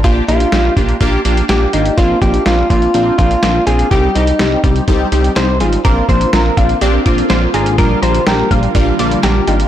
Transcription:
<<
  \new Staff \with { instrumentName = "Synth arpeggio sound" } { \time 4/4 \key bes \mixolydian \tempo 4 = 124 r1 | r1 | r1 | d'''8 c'''8 bes''8 f''8 d''8 d'''8 c'''8 bes''8 |
d'''8 bes''8 g''8 f''8 d''8 d'''8 bes''8 g''8 | }
  \new Staff \with { instrumentName = "Clean electric guitar" } { \time 4/4 \key bes \mixolydian f'8 f'4 r4. g'8 ees'8 | f'8 g'8 f'8 f'4 f'4 aes'8 | g'8 ees'4 r4. c''8 aes'8 | bes'8 c''8 bes'8 r4. c''8 aes'8 |
bes'8 c''8 bes'8 r4. g'8 ees'8 | }
  \new Staff \with { instrumentName = "Analog polysynth" } { \time 4/4 \key bes \mixolydian <bes d' f' g'>8 <bes d' f' g'>8 <bes d' f' g'>8 <bes d' f' g'>8 <bes d' f' g'>8 <bes d' f' g'>8 <bes d' f' g'>8 <bes d' f' g'>8 | <bes c' d' f'>8 <bes c' d' f'>8 <bes c' d' f'>8 <bes c' d' f'>8 <bes c' d' f'>8 <bes c' d' f'>8 <bes c' d' f'>8 <bes c' d' f'>8 | <g c' ees' g'>8 <g c' ees' g'>8 <g c' ees' g'>8 <g c' ees' g'>8 <g c' ees' g'>8 <g c' ees' g'>8 <g c' ees' g'>8 <g c' ees' f'>8 | <bes c' d' f'>8 <bes c' d' f'>8 <bes c' d' f'>8 <bes c' d' f'>8 <bes c' d' g'>8 <bes c' d' f'>8 <bes c' d' f'>8 <bes c' d' f'>8 |
<g bes d' f'>8 <g bes d' f'>8 <g bes d' g'>8 <g bes d' f'>8 <g bes d' f'>8 <g bes d' f'>8 <g bes d' f'>8 <g bes d' f'>8 | }
  \new Staff \with { instrumentName = "String machine" } { \time 4/4 \key bes \mixolydian << { r1 | r1 | r1 | <d f'>1~ |
<d f'>1 | } \\ { r1 | r1 | r1 | <bes c'>1 |
g1 | } >> }
  \new Staff \with { instrumentName = "Analog synth bass" } { \clef bass \time 4/4 \key bes \mixolydian bes,,8 bes,,8 bes,,8 bes,,8 bes,,8 bes,,8 bes,,8 aes,,8 | bes,,8 bes,,8 bes,,8 bes,,8 bes,,8 bes,,8 bes,,8 bes,,8 | c,8 c,8 c,8 c,8 c,8 c,8 c,8 aes,,8 | bes,,8 bes,,8 bes,,8 bes,,8 bes,,8 bes,,8 bes,,8 aes,,8 |
bes,,8 bes,,8 bes,,8 bes,,8 bes,,8 bes,,8 bes,,8 aes,,8 | }
  \new DrumStaff \with { instrumentName = "Drums" } \drummode { \time 4/4 <hh bd>8 hh16 hh16 <hh sn>8 <hh bd>16 hh16 <hh bd>8 hh16 hh16 <hh sn>8 hh16 hh16 | <hh bd>8 <hh bd>16 hh16 <hh sn>8 <hh bd>16 hh16 hh8 <hh bd>16 hh16 <hh sn>8 hh16 hh16 | <hh bd>8 hh16 hh16 <hh sn>8 <hh bd>16 hh16 <hh bd>8 hh16 hh16 <hh sn>8 hh16 hh16 | <hh bd>8 <hh bd>16 hh16 <hh sn>8 <hh bd>16 hh16 hh8 <hh bd>16 hh16 <hh sn>8 hh16 hh16 |
<hh bd>8 hh16 hh16 <hh sn>8 <hh bd>16 hh16 <hh bd>8 hh16 hh16 <hh sn>8 hh16 hh16 | }
>>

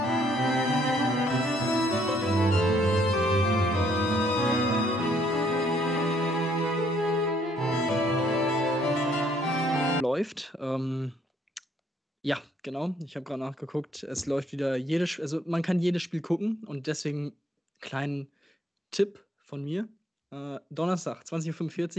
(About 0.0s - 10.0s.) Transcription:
<<
  \new Staff \with { instrumentName = "Violin" } { \time 4/4 \key a \minor \tempo 4 = 97 b''2 e'''2 | f'''8 c'''8 d'''4 dis'''2 | b''2.~ b''8 r8 | r16 e''16 d''8 c''16 d''16 e''16 c''16 d''16 e''16 f''8 g''8 f''8 | }
  \new Staff \with { instrumentName = "Violin" } { \time 4/4 \key a \minor g''2 e''4 d''16 c''16 b'16 a'16 | c''2 b'2 | gis'2.~ gis'8 r8 | a'8 b'8 a'4 f'4 g'8 a'8 | }
  \new Staff \with { instrumentName = "Viola" } { \time 4/4 \key a \minor e'16 d'16 c'8 b16 c'16 d'16 b16 c'16 d'16 e'8 fis'8 e'8 | a'4 g'8 f'8 dis'4 cis'16 dis'16 e'16 fis'16 | e'8 d'16 c'16 b16 c'16 d'16 e'16 gis'8 b'16 a'16 gis'8 e'16 f'16 | e'2 d'8 d'8 c'4 | }
  \new Staff \with { instrumentName = "Cello" } { \clef bass \time 4/4 \key a \minor b,8 c8 d8 b,8 c8 b,8 a,8 g,8 | f,16 a,16 g,8 f,16 g,16 a,16 f,16 fis,16 gis,16 a,8 b,8 a,8 | e2.~ e8 r8 | c16 b,16 a,16 c4~ c16 d4 e8 d8 | }
>>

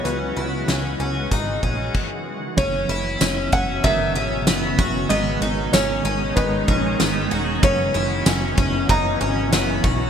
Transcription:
<<
  \new Staff \with { instrumentName = "Felt piano" } { \time 4/4 \key fis \mixolydian \tempo 4 = 95 b'2 r2 | cis''4 r8 fis''8 e''2 | dis''4 cis''4 b'4. r8 | cis''2 ais''2 | }
  \new Staff \with { instrumentName = "Twelve-string acoustic guitar" } { \time 4/4 \key fis \mixolydian cis'8 e'8 cis'8 cis'8 dis'8 cis'8 r4 | cis'8 e'8 cis'8 cis'8 dis8 cis'8 b8 fis'8 | b8 dis'8 cis'8 cis'8 dis'8 cis'8 b8 fis'8 | cis'8 e'8 cis'8 cis'8 dis'8 cis'8 b8 fis'8 | }
  \new Staff \with { instrumentName = "Clean electric guitar" } { \time 4/4 \key fis \mixolydian r1 | <fis, cis e b e'>8 <e b e'>8 <fis, cis e b e'>8 <e e'>8 <cis e b>8 <e b e'>8 <fis, cis e b e'>8 <e b e'>8 | <gis, dis gis b dis' ais'>8 <gis b dis' ais'>8 <gis, dis gis b dis' ais'>8 <gis b dis' ais'>8 <gis b dis'>8 <gis b dis'>8 <gis, dis gis b dis'>8 <gis b dis' ais'>8 | <fis, cis e b e' fis'>8 <e b e' fis'>8 <fis, cis e b e' fis'>8 <e b e' fis'>8 <e b e' fis'>8 <e b e' fis'>8 <fis, cis e b e' fis'>8 <e b e' fis'>8 | }
  \new Staff \with { instrumentName = "Ambient pad" } { \clef bass \time 4/4 \key fis \mixolydian << { <cis e gis fis'>2 r2 | <b, cis fis e''>1 | <dis gis dis'>1 | <b, cis e fis>1 | } \\ { b2. r4 | cis'1~ | cis'1~ | cis'1 | } >> }
  \new Staff \with { instrumentName = "Analog synth bass" } { \clef bass \time 4/4 \key fis \mixolydian cis,8 cis,8 cis,8 cis,8 gis,,8 ais,,8 r4 | fis,,8 fis,,8 fis,,8 fis,,8 fis,,8 gis,,8 fis,,8 fis,,8 | gis,,8 gis,,8 gis,,8 gis,,8 gis,,8 ais,,8 gis,,8 e,,8 | fis,,8 fis,,8 fis,,8 fis,,8 fis,,8 gis,,8 fis,,8 b,,8 | }
  \new DrumStaff \with { instrumentName = "Drums" } \drummode { \time 4/4 hh4 <hh sn>4 <hh bd>8 bd8 <cymc bd>4 | <bd cymr>8 cymr8 <cymr sn tamb>8 <bd cymr>8 <bd cymr>8 cymr8 <cymr sn tamb>8 <bd cymr>8 | cymr8 cymr8 <cymr sn tamb>8 cymr8 <bd cymr>8 <bd cymr>8 <cymr sn tamb>8 cymr8 | <bd cymr>8 cymr8 <cymr sn tamb>8 <bd cymr>8 <bd cymr>8 cymr8 <cymr sn tamb>8 <bd cymr>8 | }
>>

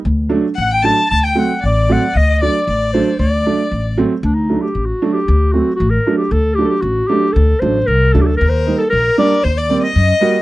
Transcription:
<<
  \new Staff \with { instrumentName = "Violin" } { \time 2/4 \tempo 4 = 115 r4 fis''16 g''16 a''8 | a''16 g''8. d''4 | ees''8 d''8 d''4 | d''4. r8 |
r2 | r2 | r2 | r2 |
bes'8. a'16 bes'4 | c''16 d''8 ees''4~ ees''16 | }
  \new Staff \with { instrumentName = "Clarinet" } { \time 2/4 r4 fis''16 g''16 a''8 | a''16 g''16 fis''8 d''8 fis''8 | ees''8 d''4 c''8 | d''4. r8 |
d'16 ees'8 g'8 fis'8 g'16~ | g'8 fis'8 fis'16 bes'8 g'16 | a'8 g'32 a'32 g'16 fis'8 g'8 | a'8 c''8 bes'8 a'32 g'32 a'16 |
bes'16 c''8 a'16 bes'8 d''8 | c''16 d''8 ees''4~ ees''16 | }
  \new Staff \with { instrumentName = "Upright piano" } { \time 2/4 r8 <fis a d'>16 r8. <fis a d'>16 r16 | r8 <fis a c'>16 r8. <fis a c'>16 r16 | r8 <fis a d'>16 r8. <fis a d'>16 r16 | r8 <fis a d'>16 r8. <fis a c'>16 r16 |
r8 <fis a d'>16 r8. <fis a d'>16 r16 | r8 <fis a c'>16 r8. <fis a d'>16 r16 | r8 <fis a d'>16 r8. <fis a d'>16 r16 | r8 <fis a d'>16 r8. <fis a d'>16 r16 |
r8 <g bes ees'>16 r8. <g bes d'>16 r16 | r8 <g bes c'>16 r8. <g bes fis'>16 r16 | }
  \new Staff \with { instrumentName = "Upright bass" } { \clef bass \time 2/4 d,4 a,,4 | d,4 a,,4 | d,4 a,,4 | d,4 a,,4 |
d,4 a,,8 r8 | d,4 a,,8 r8 | d,4 a,,8 r8 | d,8 a,,8 c,8 d,8 |
ees,4 bes,,8 r8 | ees,4 fis,8 r8 | }
>>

